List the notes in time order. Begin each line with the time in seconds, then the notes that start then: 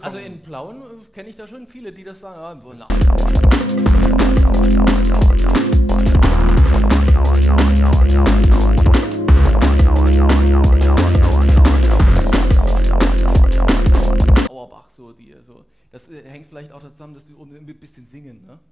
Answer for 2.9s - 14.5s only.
Already playing: D#1 G#3 C4 F4 C5
3.01 kick, closed hi-hat
3.18 closed hi-hat
3.26 snare
3.35 G#1, kick, closed hi-hat
3.44 kick
3.52 snare, closed hi-hat
3.61 cross-stick
3.69 closed hi-hat
3.77 cross-stick, snare
3.86 F1, kick, closed hi-hat
3.95 cross-stick, snare
4.02 D#1, snare, closed hi-hat
4.20 F1, snare, closed hi-hat
4.37 kick, cross-stick, snare, closed hi-hat
4.54 cross-stick, closed hi-hat
4.62 snare
4.71 closed hi-hat
4.88 snare, closed hi-hat
4.96 snare
5.05 closed hi-hat
5.13 snare
5.22 kick, closed hi-hat
5.30 cross-stick
5.39 closed hi-hat
5.48 snare
5.55 snare, closed hi-hat
5.72 kick, closed hi-hat
5.89 F1, closed hi-hat
5.98 snare
6.06 kick, snare, closed hi-hat
6.15 kick
6.23 D#1, snare, closed hi-hat
6.31 cross-stick, snare, closed hi-hat
6.40 closed hi-hat
6.48 cross-stick, snare, closed hi-hat
6.57 C#2 D#4 C#5, kick, closed hi-hat
6.66 cross-stick, snare
6.74 G#1, snare, closed hi-hat
6.91 C#2, snare, closed hi-hat
7.07 kick, cross-stick, snare, closed hi-hat
7.25 cross-stick, closed hi-hat
7.33 snare
7.42 closed hi-hat
7.59 snare, closed hi-hat
7.66 snare
7.76 closed hi-hat
7.84 snare
7.93 kick, closed hi-hat
8.01 cross-stick
8.09 snare, closed hi-hat
8.26 G#1, snare, closed hi-hat
8.44 kick, closed hi-hat
8.52 snare
8.61 closed hi-hat
8.78 F2, kick, closed hi-hat
8.86 kick
8.94 snare, closed hi-hat
9.03 cross-stick
9.11 closed hi-hat
9.28 C#2 C5, kick, closed hi-hat
9.36 cross-stick, snare
9.45 G#1, snare, closed hi-hat
9.62 C#2, snare, closed hi-hat
9.79 kick, cross-stick, snare, closed hi-hat
9.96 cross-stick, closed hi-hat
10.05 snare
10.13 closed hi-hat
10.30 snare, closed hi-hat
10.39 snare
10.47 closed hi-hat
10.64 kick, closed hi-hat
10.72 cross-stick
10.81 snare, closed hi-hat
10.98 F2, snare, closed hi-hat
11.06 snare, closed hi-hat
11.15 kick, cross-stick, closed hi-hat
11.23 snare, closed hi-hat
11.31 C#2, closed hi-hat
11.40 snare
11.49 kick, snare, closed hi-hat
11.57 kick
11.65 snare, closed hi-hat
11.74 cross-stick, snare, closed hi-hat
11.82 snare, closed hi-hat
11.90 cross-stick, snare, closed hi-hat
11.99 F1 G#3 C4 F4, kick, closed hi-hat, crash
12.08 cross-stick, snare
12.16 D#1, snare, closed hi-hat
12.33 F1, snare, closed hi-hat
12.50 kick, cross-stick, snare, closed hi-hat
12.67 cross-stick, closed hi-hat
12.75 snare
12.84 closed hi-hat
13.01 snare, closed hi-hat
13.10 snare
13.18 closed hi-hat
13.27 snare
13.34 kick, closed hi-hat
13.44 cross-stick
13.52 snare, closed hi-hat
13.69 D#1, snare, closed hi-hat
13.86 kick, closed hi-hat
13.94 snare
14.03 closed hi-hat
14.20 G#1, kick, closed hi-hat
14.28 kick
14.37 snare, closed hi-hat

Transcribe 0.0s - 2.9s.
Also in Plauen äh, kenne ich da schon viele, die das sagen, ja, so eine